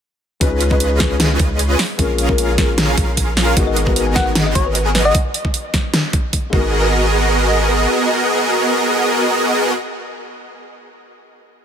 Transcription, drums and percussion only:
0.41 kick, closed hi-hat
0.61 closed hi-hat
0.71 kick
0.80 closed hi-hat
1.00 kick, snare, closed hi-hat
1.20 snare, closed hi-hat
1.39 kick, closed hi-hat
1.59 closed hi-hat
1.79 snare, open hi-hat
1.99 kick, closed hi-hat
2.18 closed hi-hat
2.29 kick
2.38 closed hi-hat
2.58 kick, snare, closed hi-hat
2.78 snare, closed hi-hat
2.98 kick, closed hi-hat
3.17 kick, closed hi-hat
3.37 snare, open hi-hat
3.57 kick, closed hi-hat
3.76 closed hi-hat
3.87 kick
3.96 closed hi-hat
4.16 kick, snare, closed hi-hat
4.35 snare, closed hi-hat
4.55 kick, closed hi-hat
4.75 closed hi-hat
4.95 snare, open hi-hat
5.15 kick, closed hi-hat
5.34 closed hi-hat
5.45 kick
5.54 closed hi-hat
5.74 kick, snare, closed hi-hat
5.94 snare, closed hi-hat
6.13 kick, closed hi-hat
6.33 kick, closed hi-hat
6.53 kick

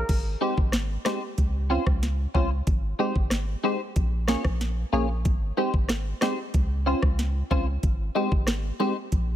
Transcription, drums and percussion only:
0.09 kick, closed hi-hat, crash
0.58 kick
0.72 cross-stick, snare, closed hi-hat
1.05 cross-stick, snare
1.38 kick, closed hi-hat
1.86 kick, cross-stick
2.03 snare, closed hi-hat
2.35 kick
2.67 kick, closed hi-hat
3.16 kick
3.30 cross-stick, snare, closed hi-hat
3.96 kick, closed hi-hat
4.28 cross-stick, snare
4.44 kick, cross-stick
4.61 snare, closed hi-hat
5.25 kick, closed hi-hat
5.58 high bongo
5.74 kick
5.89 cross-stick, snare, closed hi-hat, high bongo
6.21 cross-stick, snare, high bongo, low bongo
6.54 kick, closed hi-hat
7.02 kick, cross-stick
7.19 snare, closed hi-hat
7.51 kick, high bongo, low bongo
7.83 kick, closed hi-hat
8.16 high bongo
8.32 kick
8.47 cross-stick, snare, closed hi-hat, high bongo
8.80 high bongo, low bongo
9.12 kick, closed hi-hat

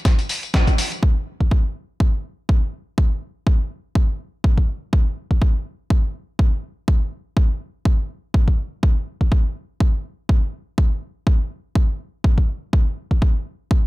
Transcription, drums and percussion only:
0.05 kick, snare, closed hi-hat, tambourine
0.19 closed hi-hat, tambourine
0.29 open hi-hat, tambourine
0.43 closed hi-hat, tambourine
0.54 kick, snare, closed hi-hat, tambourine
0.67 kick, closed hi-hat, tambourine
0.78 open hi-hat, tambourine
0.92 closed hi-hat, tambourine
1.03 kick
1.41 kick
1.51 kick
2.00 kick
2.49 kick
2.98 kick
3.47 kick
3.95 kick
4.44 kick
4.58 kick
4.93 kick
5.31 kick
5.42 kick
5.90 kick
6.39 kick
6.88 kick
7.37 kick
7.85 kick
8.34 kick
8.48 kick
8.83 kick
9.21 kick
9.32 kick
9.80 kick
10.29 kick
10.78 kick
11.27 kick
11.75 kick
12.24 kick
12.38 kick
12.73 kick
13.11 kick
13.22 kick
13.71 kick

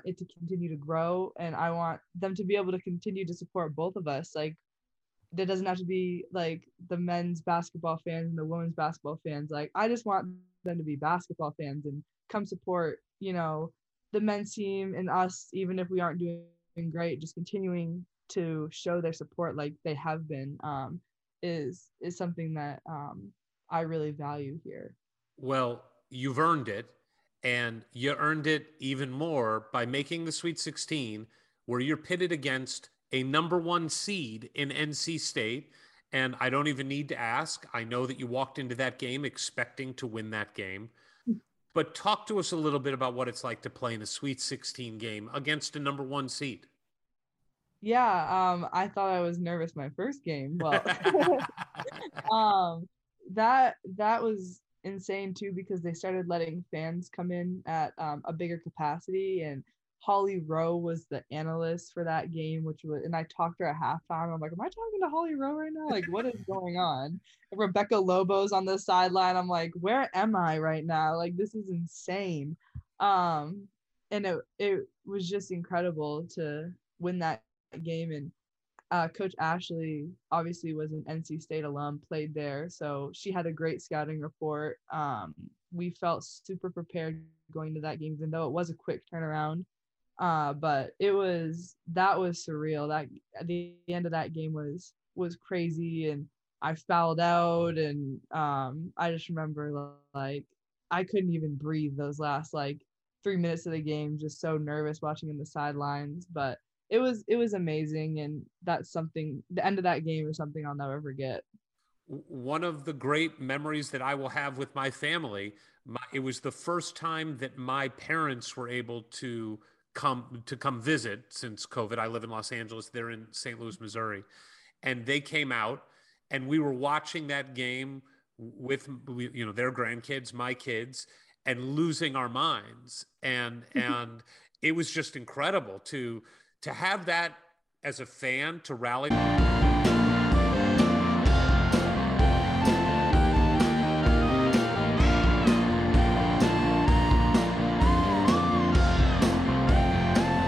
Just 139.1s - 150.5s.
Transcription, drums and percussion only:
139.38 kick, open hi-hat
139.62 kick
139.84 snare, open hi-hat, tambourine
140.32 kick, open hi-hat
140.78 snare, open hi-hat, tambourine
141.26 kick, crash
141.49 kick
141.72 snare, open hi-hat, tambourine
142.19 kick, open hi-hat
142.65 snare, open hi-hat, tambourine
143.13 kick, open hi-hat
143.36 kick
143.60 snare, open hi-hat, tambourine
144.06 kick, open hi-hat
144.53 snare, open hi-hat, tambourine
145.00 kick, crash
145.24 kick
145.47 snare, open hi-hat, tambourine
145.94 kick, open hi-hat
146.40 snare, open hi-hat, tambourine
146.88 kick, open hi-hat
147.11 kick
147.34 snare, open hi-hat, tambourine
147.81 kick, open hi-hat
148.28 snare, open hi-hat, tambourine
148.75 kick, crash
148.99 kick
149.22 snare, open hi-hat, tambourine
149.68 kick, open hi-hat
150.15 snare, open hi-hat, tambourine

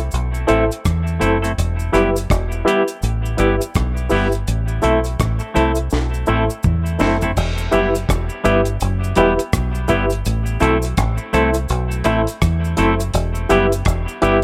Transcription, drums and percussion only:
0.11 closed hi-hat, cabasa
0.34 cabasa
0.48 closed hi-hat, cabasa
0.71 closed hi-hat, cabasa
0.85 kick, cross-stick, closed hi-hat, cabasa
1.07 cabasa
1.21 closed hi-hat, cabasa
1.44 closed hi-hat, cabasa
1.58 closed hi-hat, cabasa
1.79 cabasa
1.94 cross-stick, closed hi-hat, cabasa
2.16 closed hi-hat, cabasa
2.30 kick, cross-stick, closed hi-hat, cabasa
2.52 cabasa
2.68 closed hi-hat, cabasa
2.88 closed hi-hat, cabasa
3.02 closed hi-hat, cabasa
3.25 cabasa
3.38 closed hi-hat, cabasa
3.61 closed hi-hat, cabasa
3.75 kick, cross-stick, closed hi-hat, cabasa
3.97 cabasa
4.10 open hi-hat, cabasa
4.32 closed hi-hat, cabasa
4.47 closed hi-hat, cabasa
4.68 cabasa
4.82 closed hi-hat, cabasa
5.04 closed hi-hat, cabasa
5.20 kick, cross-stick, closed hi-hat, cabasa
5.39 cabasa
5.56 closed hi-hat, cabasa
5.75 closed hi-hat, cabasa
5.90 snare, cabasa
6.14 cabasa
6.26 cabasa
6.50 cabasa
6.63 kick, mid tom, cabasa
6.86 cabasa
6.99 snare, cabasa
7.21 floor tom, cabasa
7.37 crash, cabasa
7.58 cabasa
7.72 closed hi-hat, cabasa
7.95 closed hi-hat, cabasa
8.09 kick, cross-stick, closed hi-hat, cabasa
8.29 cabasa
8.45 closed hi-hat, cabasa
8.65 closed hi-hat, cabasa
8.80 closed hi-hat, cabasa
9.04 cabasa
9.15 closed hi-hat, cabasa
9.39 closed hi-hat, cabasa
9.53 kick, cross-stick, closed hi-hat, cabasa
9.75 cabasa
9.88 kick, closed hi-hat, cabasa
10.10 closed hi-hat, cabasa
10.25 closed hi-hat, cabasa
10.46 cabasa
10.60 closed hi-hat, cabasa
10.82 closed hi-hat, cabasa
10.97 kick, cross-stick, closed hi-hat, cabasa
11.18 cabasa
11.34 closed hi-hat, cabasa
11.54 closed hi-hat, cabasa
11.69 closed hi-hat, cabasa
11.91 cabasa
12.04 closed hi-hat, cabasa
12.27 closed hi-hat, cabasa
12.42 kick, cross-stick, closed hi-hat, cabasa
12.65 cabasa
12.77 closed hi-hat, cabasa
13.00 closed hi-hat, cabasa
13.14 closed hi-hat, cabasa
13.35 cabasa
13.50 closed hi-hat, cabasa
13.72 closed hi-hat, cabasa
13.85 kick, cross-stick, closed hi-hat, cabasa
14.08 cabasa
14.22 closed hi-hat, cabasa

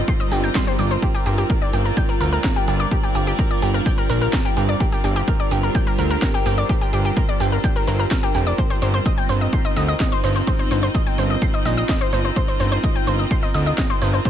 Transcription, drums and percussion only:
0.08 kick, shaker
0.20 shaker
0.32 open hi-hat
0.44 shaker
0.55 kick, snare, shaker
0.67 shaker
0.79 open hi-hat
0.91 shaker
1.02 kick, shaker
1.14 open hi-hat, shaker
1.26 open hi-hat
1.38 shaker
1.50 kick, shaker
1.62 shaker
1.73 open hi-hat
1.85 shaker
1.97 kick, shaker
2.09 shaker
2.21 open hi-hat
2.33 shaker
2.44 kick, snare, shaker
2.56 shaker
2.68 open hi-hat
2.80 shaker
2.91 kick, shaker
3.03 shaker
3.15 open hi-hat
3.27 shaker
3.39 kick, shaker
3.51 shaker
3.62 open hi-hat
3.74 shaker
3.86 kick, shaker
3.98 shaker
4.10 open hi-hat
4.22 shaker
4.33 kick, snare, shaker
4.45 shaker
4.57 open hi-hat
4.69 shaker
4.80 kick, shaker
4.92 open hi-hat, shaker
5.04 open hi-hat
5.16 shaker
5.28 kick, shaker
5.40 shaker
5.51 open hi-hat
5.63 shaker
5.75 kick, shaker
5.87 shaker
5.99 open hi-hat
6.11 shaker
6.22 kick, snare, shaker
6.34 shaker
6.46 open hi-hat
6.58 shaker
6.69 kick, shaker
6.81 open hi-hat, shaker
6.93 open hi-hat
7.05 shaker
7.17 kick, shaker
7.29 shaker
7.40 open hi-hat
7.52 shaker
7.64 kick, shaker
7.76 shaker
7.87 open hi-hat
7.99 shaker
8.11 kick, snare, shaker
8.23 shaker
8.35 open hi-hat
8.47 shaker
8.58 kick, shaker
8.70 open hi-hat, shaker
8.82 open hi-hat
8.94 shaker
9.06 kick, shaker
9.18 shaker
9.29 open hi-hat
9.41 shaker
9.53 kick, shaker
9.65 shaker
9.76 open hi-hat
9.88 shaker
10.00 kick, snare, shaker
10.12 shaker
10.24 open hi-hat
10.36 shaker
10.47 kick, shaker
10.59 shaker
10.71 open hi-hat
10.83 shaker
10.95 kick, shaker
11.07 shaker
11.18 open hi-hat
11.30 shaker
11.42 kick, shaker
11.54 shaker
11.65 open hi-hat
11.77 shaker
11.89 kick, snare, shaker
12.01 shaker
12.13 open hi-hat
12.25 shaker
12.36 kick, shaker
12.48 open hi-hat, shaker
12.60 open hi-hat
12.72 shaker
12.84 kick, shaker
12.96 shaker
13.07 open hi-hat
13.19 shaker
13.31 kick, shaker
13.43 shaker
13.54 open hi-hat
13.66 shaker
13.78 kick, snare, shaker
13.90 shaker
14.02 open hi-hat
14.14 shaker
14.25 kick, shaker

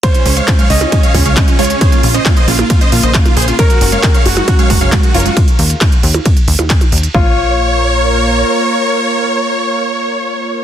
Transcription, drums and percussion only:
0.03 kick, closed hi-hat, ride
0.14 closed hi-hat
0.26 open hi-hat
0.37 closed hi-hat
0.48 kick, clap, closed hi-hat, ride
0.59 closed hi-hat
0.70 open hi-hat
0.81 closed hi-hat, percussion blips
0.92 kick, closed hi-hat, ride, percussion blips
1.03 closed hi-hat
1.14 kick, open hi-hat
1.26 closed hi-hat
1.37 kick, clap, closed hi-hat, ride
1.48 closed hi-hat
1.59 open hi-hat
1.64 closed hi-hat
1.70 closed hi-hat
1.81 kick, closed hi-hat, ride
1.92 closed hi-hat
2.03 open hi-hat
2.14 closed hi-hat
2.26 kick, clap, closed hi-hat, ride, percussion blips
2.37 closed hi-hat
2.48 open hi-hat
2.59 closed hi-hat, percussion blips
2.70 kick, closed hi-hat, ride
2.81 closed hi-hat
2.92 open hi-hat
3.03 closed hi-hat
3.14 kick, clap, closed hi-hat, ride
3.26 closed hi-hat, percussion blips
3.37 open hi-hat
3.42 closed hi-hat
3.48 closed hi-hat
3.59 kick, closed hi-hat, ride
3.70 closed hi-hat
3.81 open hi-hat
3.92 closed hi-hat
4.03 kick, clap, closed hi-hat, ride
4.14 closed hi-hat
4.26 open hi-hat
4.37 closed hi-hat, percussion blips
4.48 kick, closed hi-hat, ride, percussion blips
4.59 closed hi-hat
4.70 kick, open hi-hat
4.81 closed hi-hat
4.92 kick, clap, closed hi-hat, ride
5.03 closed hi-hat
5.14 open hi-hat
5.20 closed hi-hat
5.26 closed hi-hat
5.37 kick, closed hi-hat, ride
5.48 closed hi-hat
5.59 open hi-hat
5.70 closed hi-hat
5.81 kick, clap, closed hi-hat, ride, percussion blips
5.92 closed hi-hat
6.03 open hi-hat
6.14 closed hi-hat, percussion blips
6.26 kick, closed hi-hat, ride
6.37 closed hi-hat
6.48 open hi-hat
6.59 closed hi-hat, percussion blips
6.70 kick, clap, closed hi-hat, ride
6.81 closed hi-hat, percussion blips
6.92 open hi-hat
6.98 closed hi-hat
7.03 closed hi-hat
7.14 kick

